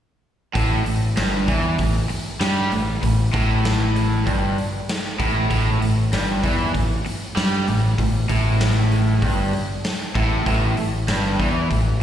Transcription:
0.55 fingered electric bass A1, overdriven electric guitar A2, kick, open hi-hat
0.85 fingered electric bass A1, overdriven electric guitar A2, open hi-hat
1.17 fingered electric bass G1, overdriven electric guitar G2, snare, open hi-hat
1.47 fingered electric bass E2, overdriven electric guitar E3, kick, open hi-hat
1.78 fingered electric bass A1, overdriven electric guitar A2, kick, open hi-hat
2.10 muted overdriven electric guitar stroke, muted fingered electric bass stroke, open hi-hat
2.40 fingered electric bass G2, overdriven electric guitar G3, snare, open hi-hat
2.71 fingered electric bass A1, overdriven electric guitar A2, open hi-hat
3.03 fingered electric bass A1, overdriven electric guitar A2, kick, open hi-hat
3.33 fingered electric bass A1, overdriven electric guitar A2, kick, open hi-hat
3.65 snare, open hi-hat
3.96 open hi-hat
4.26 fingered electric bass G1, overdriven electric guitar G2, kick, open hi-hat
4.58 open hi-hat
4.89 snare, open hi-hat
5.05 snare
5.19 fingered electric bass A1, overdriven electric guitar A2, kick, open hi-hat
5.50 fingered electric bass A1, overdriven electric guitar A2, kick, open hi-hat
5.82 fingered electric bass A1, overdriven electric guitar A2, open hi-hat
6.13 fingered electric bass G1, overdriven electric guitar G2, snare, open hi-hat
6.43 fingered electric bass E2, overdriven electric guitar E3, kick, open hi-hat
6.74 fingered electric bass A1, overdriven electric guitar A2, kick, open hi-hat
7.06 muted fingered electric bass stroke, muted overdriven electric guitar stroke, open hi-hat
7.36 fingered electric bass G2, overdriven electric guitar G3, snare, open hi-hat
7.53 snare
7.67 fingered electric bass A1, overdriven electric guitar A2, open hi-hat
7.98 fingered electric bass A1, overdriven electric guitar A2, kick, open hi-hat
8.29 fingered electric bass A1, overdriven electric guitar A2, kick, open hi-hat
8.61 snare, open hi-hat
8.92 open hi-hat
9.22 fingered electric bass G1, overdriven electric guitar G2, kick, open hi-hat
9.53 open hi-hat
9.84 snare, open hi-hat
10.15 fingered electric bass A1, overdriven electric guitar A2, kick, open hi-hat
10.46 fingered electric bass A1, overdriven electric guitar A2, kick, open hi-hat
10.77 fingered electric bass A1, overdriven electric guitar A2, open hi-hat
11.08 fingered electric bass G1, overdriven electric guitar G2, snare, open hi-hat
11.39 fingered electric bass E2, overdriven electric guitar E3, kick, open hi-hat
11.70 fingered electric bass A1, overdriven electric guitar A2, kick, open hi-hat

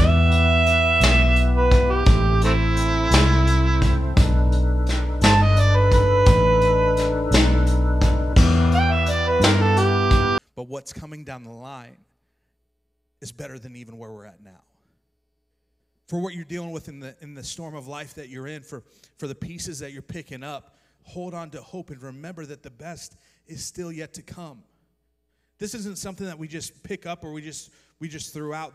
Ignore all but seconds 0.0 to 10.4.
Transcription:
Already playing: fingered electric bass E2, tonewheel organ B3 E4 G4 B4
0.00 harmonica E5
0.32 closed hi-hat
0.66 closed hi-hat
1.00 fingered electric bass B1, snare, closed hi-hat
1.36 closed hi-hat
1.57 harmonica B4
1.71 kick, closed hi-hat
1.91 harmonica G4
2.06 fingered electric bass A1, tonewheel organ C4 E4 A4 C5, kick, closed hi-hat
2.41 harmonica A3 C4 E4, closed hi-hat
2.77 closed hi-hat
3.11 fingered electric bass C2, snare, closed hi-hat
3.47 closed hi-hat
3.82 kick, closed hi-hat
4.16 fingered electric bass B1, tonewheel organ D4 D#4 A4 B4, kick, closed hi-hat
4.52 closed hi-hat
4.87 snare, closed hi-hat
5.21 fingered electric bass G1, harmonica C5 E5 A5, snare, closed hi-hat
5.42 harmonica D#5
5.56 harmonica D5, closed hi-hat
5.77 harmonica B4
5.92 harmonica B4, kick, closed hi-hat
6.26 fingered electric bass A1, kick, closed hi-hat
6.61 closed hi-hat
6.97 snare, closed hi-hat
7.31 fingered electric bass B1, snare, closed hi-hat
7.67 closed hi-hat
8.02 kick, closed hi-hat
8.36 fingered electric bass E2, tonewheel organ B3 E4 G4 B4, kick, crash
8.72 harmonica G5, closed hi-hat
8.92 harmonica E5
9.06 closed hi-hat
9.10 harmonica D5
9.28 harmonica B4
9.40 fingered electric bass G2, snare, closed hi-hat
9.44 harmonica A#4
9.62 harmonica A4
9.77 harmonica G4, closed hi-hat
10.11 kick, closed hi-hat

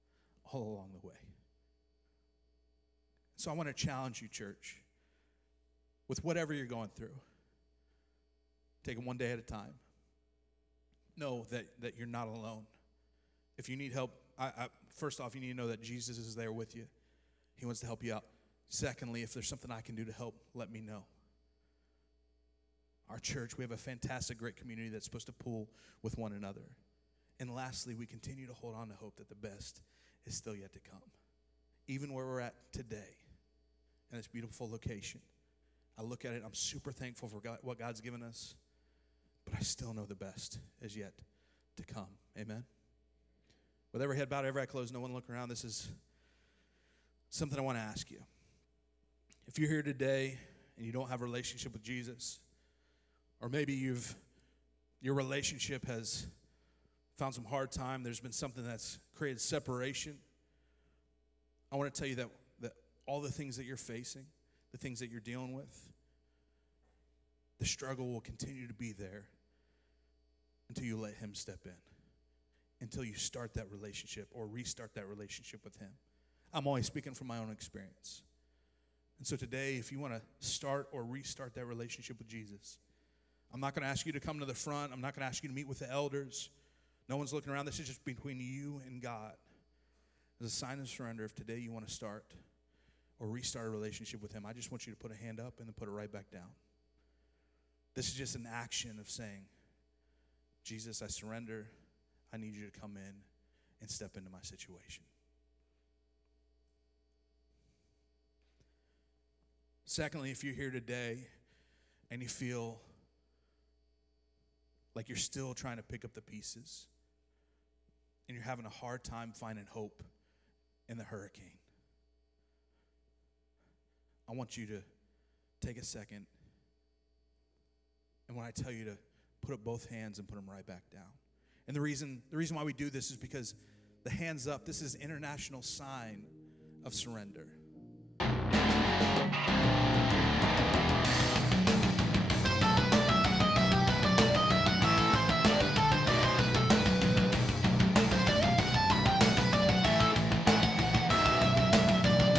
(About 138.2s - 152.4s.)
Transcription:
138.21 fingered electric bass B0, distorted electric guitar B1 F#2
138.53 fingered electric bass D1, distorted electric guitar D2 A2 D3, snare
138.69 snare
138.84 fingered electric bass F#1, distorted electric guitar F#2 C#3 F#3
139.01 snare
139.16 muted distorted electric guitar stroke, muted fingered electric bass stroke, high tom
139.48 fingered electric bass C1, distorted electric guitar C2 G2 C3, high tom
139.63 mid tom
139.94 mid tom
140.10 fingered electric bass D1, distorted electric guitar D2 A2 D3, mid tom
140.42 fingered electric bass B0, distorted electric guitar B1 F#2 B2, mid tom
140.57 floor tom
140.73 fingered electric bass E1, distorted electric guitar E2 B2 E3, floor tom
140.89 floor tom
141.04 fingered electric bass B0, distorted electric guitar B1 F#2 B2, kick, crash
141.20 kick
141.36 fingered electric bass B0, distorted electric guitar B1 F#2, kick, crash
141.52 distorted electric guitar B1 F#2, kick
141.67 fingered electric bass B0, distorted electric guitar B1 F#2, kick, snare, crash
141.83 distorted electric guitar B1 F#2, kick
141.99 fingered electric bass A1, distorted electric guitar B1 F#2, kick, crash
142.14 distorted electric guitar B1 F#2, kick
142.30 fingered electric bass F#1, distorted electric guitar B1 F#2, kick, crash
142.45 lead electric guitar C5, kick
142.61 fingered electric bass B0, distorted electric guitar B1 F#2, lead electric guitar A4, kick, crash
142.77 distorted electric guitar B1 F#2, lead electric guitar B4, kick
142.92 fingered electric bass B0, distorted electric guitar B1 F#2, lead electric guitar D5, kick, snare, crash
143.09 distorted electric guitar B1 F#2, lead electric guitar E5, kick
143.24 fingered electric bass B0, distorted electric guitar B1 F#2, lead electric guitar F#5, kick, crash
143.40 distorted electric guitar B1 F#2, lead electric guitar D#5, kick
143.56 fingered electric bass B0, distorted electric guitar B1 F#2, lead electric guitar E5, kick, crash
143.72 lead electric guitar G4, kick
143.87 fingered electric bass B0, distorted electric guitar B1 F#2, lead electric guitar B4, kick, crash
144.02 distorted electric guitar B1 F#2, lead electric guitar D5, kick
144.18 fingered electric bass B0, distorted electric guitar B1 F#2, lead electric guitar D5, kick, snare, crash
144.34 distorted electric guitar B1 F#2, lead electric guitar D#5, kick
144.50 fingered electric bass B0, distorted electric guitar B1 F#2, lead electric guitar E5, kick, crash
144.66 distorted electric guitar B1 F#2, lead electric guitar F#5, kick
144.81 fingered electric bass A1, distorted electric guitar A2 E3 A3, lead electric guitar E5, kick, crash
144.98 lead electric guitar A4, kick
145.13 fingered electric bass A1, distorted electric guitar A2 E3, lead electric guitar C5, kick, crash
145.29 distorted electric guitar A2 E3, lead electric guitar E5, kick
145.44 fingered electric bass G1, distorted electric guitar G2 D3 G3, lead electric guitar D5, kick, snare, crash
145.60 distorted electric guitar G2 D3, lead electric guitar B4, kick
145.76 fingered electric bass A#1, distorted electric guitar G2 D3, lead electric guitar A4, kick, crash
145.92 distorted electric guitar G2 D3, lead electric guitar C5, kick
146.06 fingered electric bass B0, distorted electric guitar B1 F#2 B2, lead electric guitar D5, kick, crash
146.23 lead electric guitar C5, kick
146.38 fingered electric bass B0, distorted electric guitar B1 F#2, lead electric guitar B4, kick, crash
146.54 distorted electric guitar B1 F#2, lead electric guitar A4, kick
146.70 fingered electric bass B0, distorted electric guitar B1 F#2, lead electric guitar B4, kick, snare, crash
146.86 distorted electric guitar B1 F#2, kick
147.01 fingered electric bass A1, distorted electric guitar B1 F#2, kick, crash
147.17 distorted electric guitar B1 F#2, kick
147.32 fingered electric bass F#1, distorted electric guitar B1 F#2, kick, crash
147.49 kick
147.64 fingered electric bass B0, distorted electric guitar B1 F#2, kick, crash
147.80 distorted electric guitar B1 F#2, kick
147.95 fingered electric bass B0, distorted electric guitar B1 F#2, kick, snare, crash
148.11 distorted electric guitar B1 F#2, lead electric guitar C5, kick
148.26 fingered electric bass B0, distorted electric guitar B1 F#2, lead electric guitar D5, kick, crash
148.43 distorted electric guitar B1 F#2, lead electric guitar F5, kick
148.58 fingered electric bass B0, distorted electric guitar B1 F#2, lead electric guitar F#5, kick, crash
148.74 lead electric guitar A5, kick
148.90 fingered electric bass B0, distorted electric guitar B1 F#2, lead electric guitar B5, kick, crash
149.06 distorted electric guitar B1 F#2, lead electric guitar G5, kick
149.21 fingered electric bass B0, distorted electric guitar B1 F#2, lead electric guitar F#5, kick, snare, crash
149.37 distorted electric guitar B1 F#2, lead electric guitar B4, kick
149.53 fingered electric bass B0, distorted electric guitar B1 F#2, lead electric guitar D5, kick, crash
149.69 distorted electric guitar B1 F#2, lead electric guitar F#5, kick
149.84 fingered electric bass A1, distorted electric guitar A2 E3 A3, lead electric guitar E5, kick, crash
150.00 lead electric guitar A4, kick
150.16 fingered electric bass A1, distorted electric guitar A2 E3, kick, crash
150.31 distorted electric guitar A2 E3, kick
150.46 fingered electric bass A1, distorted electric guitar A2 E3 A3, lead electric guitar F#5, kick, snare, crash
150.62 distorted electric guitar A2 E3, kick
150.78 fingered electric bass A#1, distorted electric guitar A2 E3, kick, crash
150.93 distorted electric guitar A2 E3, kick
151.09 fingered electric bass B0, distorted electric guitar B1 F#2 B2, lead electric guitar E5, kick, crash
151.26 kick
151.41 fingered electric bass B0, distorted electric guitar B1 F#2, kick, crash
151.57 distorted electric guitar B1 F#2, kick
151.73 fingered electric bass B0, distorted electric guitar B1 F#2, kick, snare, crash
151.88 distorted electric guitar B1 F#2, kick
152.04 fingered electric bass A1, distorted electric guitar B1 F#2, lead electric guitar D5, kick, crash
152.19 distorted electric guitar B1 F#2, kick
152.35 fingered electric bass F#1, distorted electric guitar B1, kick, crash

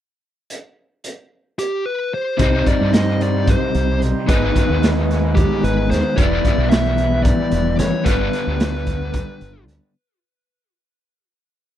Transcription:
0.50 closed hi-hat
1.04 closed hi-hat
1.58 lead electric guitar G4, closed hi-hat
1.86 lead electric guitar B4
2.14 lead electric guitar C5
2.37 fingered electric bass C2, overdriven electric guitar C3 G3 C4 D#4, harmonium G3 C4 D#4 G4 C5, kick, closed hi-hat
2.66 lead electric guitar D5, kick, closed hi-hat
2.81 fingered electric bass G2
2.93 lead electric guitar D#5, snare, closed hi-hat
3.21 lead electric guitar D5, closed hi-hat
3.47 lead electric guitar C5, kick, closed hi-hat
3.74 fingered electric bass C2, closed hi-hat
4.02 fingered electric bass B1, closed hi-hat
4.27 fingered electric bass G#1, overdriven electric guitar G#2 D#3 G#3 B3 D#4, harmonium G#3 B3 G#4 B4, lead electric guitar B4, kick, closed hi-hat
4.56 kick, closed hi-hat
4.70 fingered electric bass D#2
4.83 snare, closed hi-hat
5.11 snare, closed hi-hat
5.35 lead electric guitar G4, kick, closed hi-hat
5.64 fingered electric bass G#1, lead electric guitar B4, closed hi-hat
5.90 fingered electric bass D#2, lead electric guitar C5, snare, closed hi-hat
6.16 fingered electric bass E1, overdriven electric guitar E3 G3 B3 E4, harmonium G3 E4 G4, lead electric guitar D5, kick, closed hi-hat
6.45 kick, closed hi-hat
6.58 fingered electric bass B1
6.70 lead electric guitar E5, snare, closed hi-hat
6.98 closed hi-hat
7.23 lead electric guitar D5, kick, closed hi-hat
7.51 fingered electric bass E1, closed hi-hat
7.79 fingered electric bass F#1, lead electric guitar C#5, snare, closed hi-hat
8.04 fingered electric bass G1, overdriven electric guitar G2 D3 G3 B3 D4, harmonium D4, lead electric guitar B4, kick, closed hi-hat
8.33 closed hi-hat
8.47 fingered electric bass D2
8.60 snare, closed hi-hat
8.87 kick, closed hi-hat
9.13 kick, closed hi-hat
9.41 fingered electric bass G1, closed hi-hat
9.68 fingered electric bass D2, closed hi-hat

